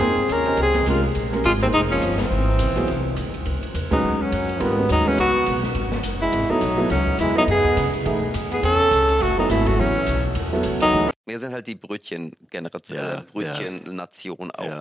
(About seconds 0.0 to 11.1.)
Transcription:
Already playing: trombone C4, tenor saxophone G#4
0.00 upright bass F2, grand piano A#3 D#4 G#4 C5
0.17 muted upright bass stroke
0.29 upright bass D#2, trombone C#4, tenor saxophone A#4, hi-hat pedal, ride
0.45 grand piano C#4 G4 C5 D#5, ride
0.57 upright bass C#2, trombone C4, ride
0.62 tenor saxophone G#4
0.74 snare, ride
0.86 upright bass C2, grand piano G#3 C#4 G4 A#4, trombone G#3, tenor saxophone F4, hi-hat pedal, ride
1.15 upright bass A#1, ride
1.32 grand piano G#3 C#4 G4 A#4, snare
1.44 upright bass G#1, trombone G#3, tenor saxophone F4, hi-hat pedal, ride
1.61 trombone D#3, grand piano A#3 D#4 G#4 C5, tenor saxophone C4, ride
1.73 upright bass F1, trombone G#3, tenor saxophone D#4, ride
1.91 trombone F3, tenor saxophone C#4
2.01 upright bass G1, hi-hat pedal, ride
2.18 trombone E3, tenor saxophone C4, snare, ride
2.31 upright bass G#1
2.59 upright bass B1, hi-hat pedal, ride
2.76 grand piano F#3 B3 E4 G#4, snare, ride
2.88 upright bass C2, ride
3.16 upright bass D2, hi-hat pedal, ride
3.34 ride
3.46 upright bass C#2, ride
3.63 ride
3.74 upright bass E2, hi-hat pedal, ride
3.90 trombone F#3, grand piano G#3 C#4 F#4 B4, tenor saxophone D#4, muted upright bass stroke, kick, ride
4.03 upright bass D#2
4.19 trombone F#3, tenor saxophone C#4
4.32 upright bass F#2, hi-hat pedal, ride
4.49 ride
4.60 upright bass G#2, trombone D#3, grand piano G3 C4 F4 A#4, tenor saxophone B3, ride
4.77 grand piano G#3 C#4 F#4 B4
4.89 upright bass D#2, trombone F#3, tenor saxophone D#4, hi-hat pedal, ride
5.06 trombone E3, grand piano G#3 C#4 F#4 B4, tenor saxophone C#4
5.18 upright bass C#2, trombone B3, tenor saxophone F#4, ride
5.46 upright bass B1, hi-hat pedal, ride
5.63 snare
5.75 upright bass G#1, ride
5.92 snare
6.03 upright bass F#1, hi-hat pedal, ride
6.21 trombone G#3, tenor saxophone E4
6.33 upright bass G#1, ride
6.49 grand piano F#3 B3 E4 A4, trombone F#3, tenor saxophone D#4, muted upright bass stroke
6.61 upright bass B1, hi-hat pedal, ride
6.77 grand piano F#3 B3 E4 A4
6.90 upright bass C#2, trombone F#3, tenor saxophone C#4, snare, ride
7.07 kick
7.18 upright bass E2, trombone G#3, tenor saxophone E4, hi-hat pedal, ride
7.35 trombone F#3, grand piano B3 E4 A4 D#5, tenor saxophone D#4
7.47 upright bass F#2, trombone B3, tenor saxophone G#4, ride
7.65 kick
7.77 upright bass C#3, hi-hat pedal, ride
7.93 ride
8.05 upright bass B2, grand piano E3 A3 D#4 G#4, ride
8.34 upright bass F#2, hi-hat pedal, ride
8.51 trombone B3, tenor saxophone G#4, ride
8.63 upright bass E2, trombone C#4, tenor saxophone A4, ride
8.91 upright bass C#2, hi-hat pedal, ride
9.09 ride
9.20 upright bass F#1, trombone A3, tenor saxophone F#4, ride
9.38 trombone F#3, grand piano F#3 B3 E4 A4, tenor saxophone D#4
9.49 upright bass G#1, trombone A3, tenor saxophone E4, snare, hi-hat pedal, ride
9.66 trombone A3, tenor saxophone F#4, kick, ride
9.78 upright bass A1, trombone E3, grand piano F#3 B3 E4 F#4, tenor saxophone C#4
10.06 upright bass B1, hi-hat pedal, ride
10.35 upright bass E2, ride
10.53 grand piano F#3 B3 E4 A4
10.63 upright bass C#2, hi-hat pedal, ride
10.80 trombone F#3, tenor saxophone D#4, ride
10.93 upright bass D#2, grand piano E3 A3 D#4 G#4
11.06 trombone D#3, tenor saxophone B3

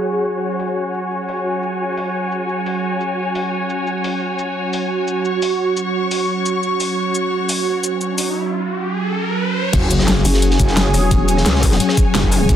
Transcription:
Already playing: analog synth pad F#3 C#4 G#4, string section F#4 C#5 G#5
0.25 cabasa
0.60 open hi-hat, cabasa
0.94 cabasa
1.11 cabasa
1.29 open hi-hat, cabasa
1.63 cabasa
1.97 open hi-hat, cabasa
2.32 cabasa
2.49 cabasa
2.66 open hi-hat, cabasa
3.01 cabasa
3.35 open hi-hat, cabasa
3.70 cabasa
3.87 cabasa
4.04 open hi-hat, cabasa
4.22 analog synth pad F#4
4.39 cabasa
4.73 open hi-hat, cabasa
5.08 cabasa
5.25 string section C#6, cabasa
5.42 open hi-hat, cabasa
5.77 cabasa
6.11 open hi-hat, cabasa
6.46 cabasa
6.63 cabasa
6.80 open hi-hat, cabasa
6.98 riser
7.15 cabasa
7.49 open hi-hat, cabasa
7.84 cabasa
8.01 cabasa
8.18 open hi-hat, cabasa
9.73 wobble bass F#1, analog synth pad F#3 C#4 G#4, string section F#4, kick, closed hi-hat, crash, sub drop
9.91 closed hi-hat, open hi-hat, cabasa
9.96 string section G#5, cross-stick, snare
10.06 string section C#5, snare, closed hi-hat
10.25 wobble bass F#1, closed hi-hat, open hi-hat, cabasa
10.34 snare
10.42 closed hi-hat
10.51 snare
10.60 wobble bass F#1, kick, closed hi-hat, cabasa
10.68 snare
10.77 snare, closed hi-hat, cabasa
10.94 wobble bass E1, cross-stick, closed hi-hat, open hi-hat, cabasa
11.11 kick, closed hi-hat
11.28 closed hi-hat, cabasa
11.37 cross-stick, snare
11.45 wobble bass C#2, snare, closed hi-hat
11.55 snare
11.63 kick, closed hi-hat, open hi-hat, cabasa
11.72 snare
11.80 closed hi-hat
11.89 cross-stick, snare
11.97 kick, closed hi-hat, cabasa
12.15 wobble bass F#1, snare, closed hi-hat, cabasa
12.23 kick
12.32 closed hi-hat, open hi-hat, cabasa
12.49 wobble bass F#1, kick, closed hi-hat

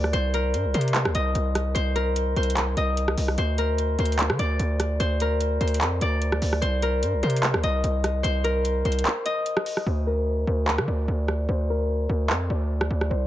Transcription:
Already playing: 808-style bass D2, harp A#4 C5 D5
0.04 cross-stick
0.13 808-style bass C2, harp C5, closed hi-hat
0.34 harp A#4, closed hi-hat
0.54 808-style bass G2, closed hi-hat
0.65 808-style bass C2
0.74 808-style bass C3, harp C5, closed hi-hat
0.81 closed hi-hat
0.88 closed hi-hat
0.94 clap, closed hi-hat
1.05 808-style bass D2, cross-stick
1.15 808-style bass C2, harp D#5, closed hi-hat
1.35 808-style bass C2, closed hi-hat
1.55 cross-stick, closed hi-hat
1.75 808-style bass C2, harp C5, closed hi-hat
1.96 harp A#4, closed hi-hat
2.16 closed hi-hat
2.36 808-style bass C2, harp C5, closed hi-hat
2.43 closed hi-hat
2.50 closed hi-hat
2.57 clap, closed hi-hat
2.77 808-style bass C2, harp D#5, closed hi-hat
2.97 closed hi-hat
3.08 cross-stick
3.18 808-style bass C2, open hi-hat
3.28 cross-stick
3.38 808-style bass D2, harp C5, closed hi-hat
3.58 harp A#4, closed hi-hat
3.78 closed hi-hat
3.99 808-style bass D2, harp C5, closed hi-hat
4.05 closed hi-hat
4.12 closed hi-hat
4.19 clap, closed hi-hat
4.30 808-style bass D3, cross-stick
4.39 808-style bass D2, harp D5, closed hi-hat
4.59 808-style bass D2, closed hi-hat
4.80 cross-stick, closed hi-hat
5.00 808-style bass D2, harp C5, closed hi-hat
5.20 harp A#4, closed hi-hat
5.41 closed hi-hat
5.61 808-style bass D2, harp C5, closed hi-hat
5.68 closed hi-hat
5.74 closed hi-hat
5.81 808-style bass F2, clap, closed hi-hat
6.01 808-style bass D2, harp D5, closed hi-hat
6.22 closed hi-hat
6.32 cross-stick
6.42 808-style bass D2, open hi-hat
6.53 cross-stick
6.62 808-style bass C2, harp C5, closed hi-hat
6.82 harp A#4, closed hi-hat
7.03 808-style bass G2, closed hi-hat
7.14 808-style bass C2
7.23 808-style bass C3, harp C5, closed hi-hat
7.30 closed hi-hat
7.36 closed hi-hat
7.43 clap, closed hi-hat
7.54 808-style bass D2, cross-stick
7.63 808-style bass C2, harp D#5, closed hi-hat
7.84 808-style bass C2, closed hi-hat
8.04 cross-stick, closed hi-hat
8.23 808-style bass C2, harp C5, closed hi-hat
8.44 harp A#4, closed hi-hat
8.65 closed hi-hat
8.85 808-style bass C2, harp C5, closed hi-hat
8.92 closed hi-hat
8.99 closed hi-hat
9.05 clap, closed hi-hat
9.26 harp D#5, closed hi-hat
9.46 closed hi-hat
9.57 cross-stick
9.66 open hi-hat
9.77 cross-stick
9.86 808-style bass D2, harp C5
10.07 harp A#4
10.47 808-style bass D2, harp C5
10.68 clap
10.78 808-style bass D3, cross-stick
10.88 808-style bass D2, harp D5
11.08 808-style bass D2
11.28 cross-stick
11.49 808-style bass D2, harp C5
11.70 harp A#4
12.09 808-style bass D2, harp C5
12.30 808-style bass F2, clap
12.50 808-style bass D2, harp D5
12.81 cross-stick
12.91 808-style bass D2
13.01 cross-stick
13.10 808-style bass C2, harp C5

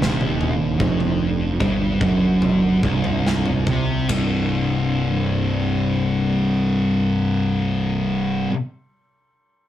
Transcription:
Already playing: synth drone C3 G3 D4
0.00 fingered electric bass D#1, distorted electric guitar D#2, snare
0.21 floor tom
0.41 floor tom
0.79 fingered electric bass F1, distorted electric guitar F2, synth drone F3, kick, floor tom
1.00 floor tom
1.60 fingered electric bass G1, distorted electric guitar G2, kick, floor tom
2.00 fingered electric bass F#1, distorted electric guitar F#2, kick, floor tom
2.42 floor tom
2.83 fingered electric bass C1, distorted electric guitar C2, kick, mid tom
3.04 floor tom
3.26 snare
3.46 floor tom
3.67 fingered electric bass C2, distorted electric guitar C3, kick, floor tom
4.09 fingered electric bass C1, distorted electric guitar C2 G2 C3, synth drone C3 G3 D4, kick, ride bell

